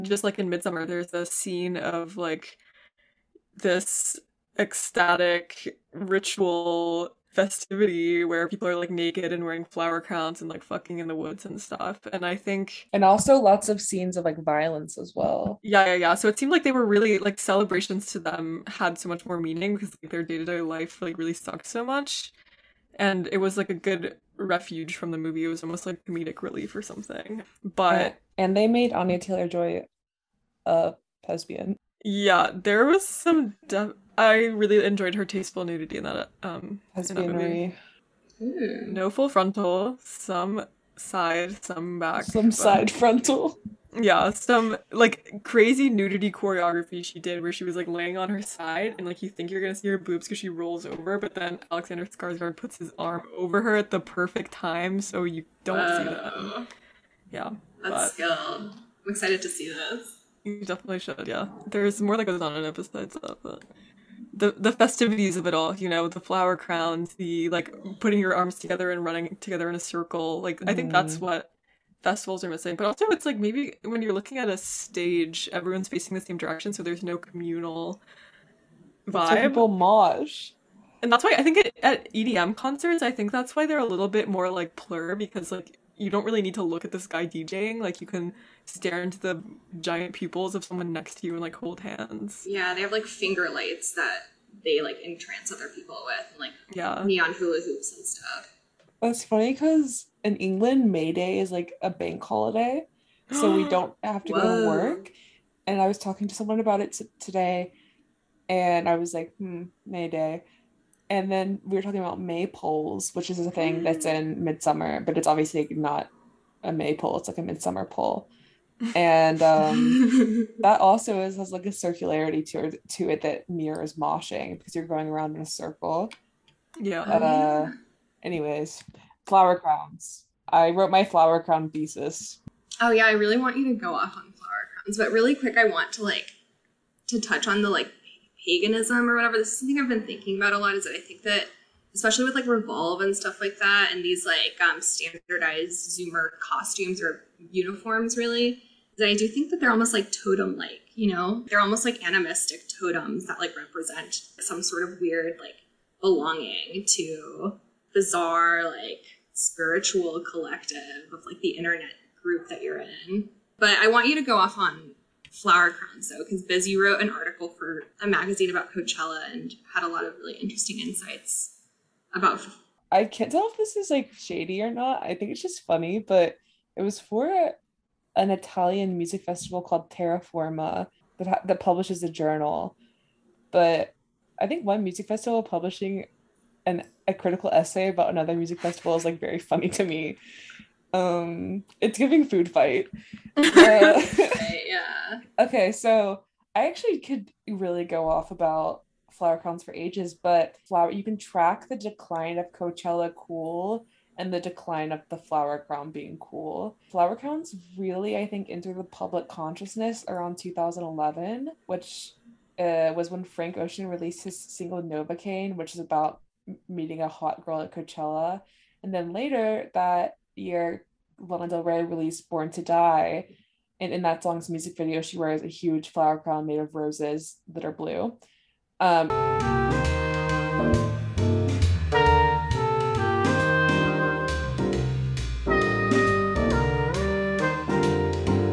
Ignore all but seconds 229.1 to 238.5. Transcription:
Already playing: G1 C3 A4
229.39 C2 A#2 G4, ride
229.69 D#3 C5, snare
229.83 D#2, hi-hat pedal, ride
230.14 ride
230.27 D2, ride
230.58 F3 A#3 D#4 A4 D5
230.72 A2, hi-hat pedal, ride
231.16 G2 C3 F3 A#3 D#4 A4, ride
231.47 snare
231.61 F2, hi-hat pedal, ride
231.75 D#2
231.91 C2 D3 A#4, ride
232.06 D#2, ride
232.50 A#2 C3, hi-hat pedal, ride
232.54 A4
232.80 ride
232.94 G2 A#2 G4, ride
233.24 D#3 C5, snare, ride
233.38 F2, hi-hat pedal
233.68 G3 C4 D4 F4 A#4, snare, ride
233.83 D#2
234.28 D2, hi-hat pedal, ride
234.43 C2
234.58 A#1 D3 G3 C4 F4 A#4, ride
234.73 C2, ride
235.17 A#1, hi-hat pedal, ride
235.46 D3 G3 C4 F4 A#4 D#5
235.61 A1, ride
235.90 G3 D#5, snare, ride
236.06 G1, hi-hat pedal
236.35 C3 F3 A#3 D#4 A4 D5, kick, ride
236.49 C2 D3 A#4, ride
236.93 D2 G3 D5, hi-hat pedal, ride
237.38 D#2 D#3 C5, ride
237.68 D3 G3 C4 F4 A#4, snare
237.82 F2, hi-hat pedal, ride
238.13 ride
238.26 G2 D3 G3 C4 F4 A#4, ride

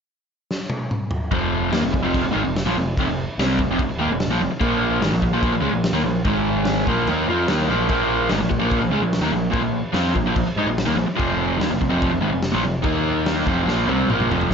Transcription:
0.51 snare
0.70 high tom
0.91 mid tom
1.11 floor tom
1.31 F1 F2 C3 F3, kick, crash
1.71 D#2 D#3 A#3, snare, crash
1.82 F1 F2 C3
1.92 F1 F2 C3, kick
2.03 F1 F2 C3 F3
2.14 kick, crash
2.23 F1 F2 C3
2.31 G#1 G#2 D#3
2.44 F1 F2 C3
2.56 snare, crash
2.65 A#1 A#2 F3
2.76 F1 F2 C3
2.97 F1 F2 C3, kick, crash
3.06 F1 F2 C3
3.38 C2 C3 G3 C4, snare, crash
3.58 F1 F2 C3, kick
3.67 F1 F2 C3
3.79 F1 F2 C3, kick, crash
3.88 muted picked electric bass stroke, muted overdriven electric guitar stroke
3.96 D#2 D#3
4.01 A#3
4.07 F1
4.12 F2 C3
4.20 snare, crash
4.27 A#1 A#2
4.31 F3
4.39 F1 F2 C3
4.50 muted picked electric bass stroke, muted overdriven electric guitar stroke
4.60 A#1 A#2 F3 A#3, kick, crash
5.00 G#1 G#2 D#3, snare, crash
5.11 A#1 A#2 F3
5.22 A#1 A#2 F3, kick
5.30 A#1 A#2 F3 A#3
5.43 kick, crash
5.51 A#1 A#2 F3
5.61 C#2 C#3 G#3
5.72 A#1 A#2 F3
5.84 snare, crash
5.92 D#2 D#3 A#3
6.03 A#1 A#2 F3
6.24 G#1 G#2 D#3 G#3, kick, crash
6.65 snare, crash
6.87 A#1 A#2 F3 A#3, kick
7.07 D#2 D#3 A#3 D#4, crash
7.28 F2 F3 C4 F4
7.48 D#2 D#3 A#3 D#4, snare, crash
7.68 A#1 A#2 F3 A#3
7.88 A#1 A#2 F3 A#3, kick, crash
8.30 G#1 G#2 D#3, snare, crash
8.39 A#1 A#2 F3
8.50 A#1 A#2 F3, kick
8.60 A#1 A#2 F3 A#3
8.71 kick, crash
8.80 A#1 A#2 F3
8.89 C#2 C#3 G#3
9.00 A#1 A#2 F3
9.13 snare, crash
9.21 D#2 D#3 A#3
9.31 A#1 A#2 F3
9.51 A#1 A#2 F3, kick, crash
9.61 A#1 A#2 F3
9.93 F2 F3 C4 F4, snare, crash
10.15 A#1 A#2 F3, kick
10.24 A#1 A#2 F3
10.35 A#1 A#2 F3, kick, crash
10.46 muted picked electric bass stroke, muted overdriven electric guitar stroke
10.56 G#2 G#3 D#4
10.67 A#1 A#2 F3
10.78 snare, crash
10.86 D#2 D#3 A#3
10.96 A#1 A#2 F3
11.07 muted picked electric bass stroke, muted overdriven electric guitar stroke
11.16 F1 F2 C3 F3, kick, crash
11.58 D#2 D#3 A#3, snare, crash
11.69 F1 F2 C3
11.81 F1 F2 C3, kick
11.90 F1 F2 C3 F3
12.02 kick, crash
12.11 F1 F2 C3
12.21 G#1 G#2 D#3
12.32 F1 F2 C3
12.43 snare, crash
12.52 A#1 A#2 F3
12.63 F1 F2 C3
12.82 D#2 D#3 A#3 D#4, kick, crash
13.26 snare, crash
13.46 F1 F2 C3 F3, kick
13.66 A#1 A#2 F3 A#3, snare
13.86 C2 C3 G3 C4, high tom
14.07 A#1 A#2 F3, mid tom
14.12 A#3
14.20 mid tom
14.29 F1 F2 C3 F3, floor tom
14.41 floor tom
14.50 F1 F2

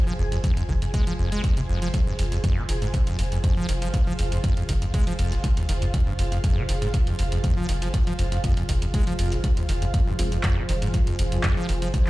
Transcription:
Already playing: F4 G#4 C5 G#5
0.07 F3
0.19 F1 F2
0.32 F2, closed hi-hat
0.44 F2, kick, closed hi-hat
0.57 F2, closed hi-hat
0.69 F1 D#3, kick
0.82 F2, closed hi-hat
0.94 G#3, kick, closed hi-hat
1.07 F3, closed hi-hat
1.19 F1 F2
1.32 G#3, closed hi-hat
1.44 F2, kick, closed hi-hat
1.57 C3, closed hi-hat
1.69 F1 F2
1.82 F3, closed hi-hat
1.94 F2, kick, closed hi-hat
2.07 G2
2.19 F1 F2, open hi-hat
2.32 F2, closed hi-hat
2.44 F2, kick, closed hi-hat
2.57 C3
2.69 F1 D#3, open hi-hat
2.75 F5
2.82 G#2, closed hi-hat
2.94 G2, kick, closed hi-hat
3.07 F2, closed hi-hat
3.19 F1 F2, open hi-hat
3.32 F2, closed hi-hat
3.44 F2, kick, closed hi-hat
3.57 F3
3.69 F1 D#3, open hi-hat
3.82 F3, closed hi-hat
3.94 G2, kick, closed hi-hat
4.07 F3
4.19 F1 F2, open hi-hat
4.32 F2, closed hi-hat
4.44 F2, kick, closed hi-hat
4.57 F2, closed hi-hat
4.69 F1 D#3, kick, open hi-hat
4.82 F2, closed hi-hat
4.94 G#3, kick, closed hi-hat
5.07 F3, open hi-hat
5.19 F1 F2, open hi-hat
5.32 F1, closed hi-hat
5.44 G#2, kick, closed hi-hat
5.57 D#2, closed hi-hat
5.69 F1 D#3, open hi-hat
5.82 F2, closed hi-hat
5.94 F2, kick, closed hi-hat
6.07 G2
6.19 F1 F2, open hi-hat
6.32 F2, closed hi-hat
6.44 F2, kick, closed hi-hat
6.57 C3
6.69 F1 D#3, open hi-hat
6.82 G#2, closed hi-hat
6.94 G2, kick, closed hi-hat
7.07 F2, closed hi-hat
7.19 F1 F2, open hi-hat
7.32 F2, closed hi-hat
7.44 F2, kick, closed hi-hat
7.57 F3
7.69 F1 D#3, open hi-hat
7.82 F3, closed hi-hat
7.94 G2, kick, closed hi-hat
8.07 F3, closed hi-hat
8.19 F1 F2, open hi-hat
8.32 F2, closed hi-hat
8.44 F2, kick, closed hi-hat
8.57 F2, closed hi-hat
8.69 F1 D#3, kick, open hi-hat
8.82 F2, closed hi-hat
8.94 G#3, kick, closed hi-hat
9.07 F3, open hi-hat
9.19 F1 F2, open hi-hat
9.32 F1, closed hi-hat
9.44 G#2, kick, closed hi-hat
9.57 D#2, closed hi-hat
9.69 F1 D#3, open hi-hat
9.82 F2, closed hi-hat
9.94 F2 F3 F4 G#4 C5, kick, closed hi-hat
10.07 G2
10.19 F1 F2 G#3 C4 F4, open hi-hat
10.32 F2, closed hi-hat
10.43 F2, kick, clap, closed hi-hat
10.57 C3
10.69 F1 D#3, open hi-hat
10.75 G#5
10.82 G#2, closed hi-hat
10.94 G2, kick, closed hi-hat
11.07 F2, closed hi-hat
11.19 F1 F2, open hi-hat
11.32 F2, closed hi-hat
11.43 F2, kick, clap, closed hi-hat
11.57 F3
11.69 F1 D#3, open hi-hat
11.82 F3, closed hi-hat
11.94 G2, kick, closed hi-hat

